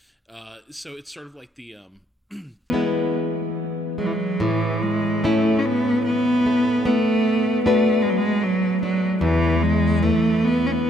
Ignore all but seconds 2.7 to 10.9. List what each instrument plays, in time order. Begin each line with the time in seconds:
Already playing: nylon-string guitar E3, cello B3
2.73 nylon-string guitar G#3 B3 E4
3.98 cello F#3, nylon-string guitar G#3
4.06 cello E3
4.13 cello F#3
4.40 nylon-string guitar A2, cello E3
4.82 cello G#3
5.24 cello A3, nylon-string guitar A3 C#4 E4
5.59 cello C#4
5.65 cello B3
6.05 cello B3
6.46 nylon-string guitar A3
6.85 cello A3, nylon-string guitar B3
7.65 cello A3, nylon-string guitar D4 F#4 B4
8.02 cello G#3
8.10 cello F#3
8.18 cello G#3
8.43 cello F#3
8.82 cello F#3, nylon-string guitar D4
9.21 nylon-string guitar E2, cello E3
9.63 cello G#3
10.03 nylon-string guitar E3, cello A3
10.44 cello B3
10.66 cello C#4
10.72 cello B3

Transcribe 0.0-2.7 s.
uh, so it's sort of like the um,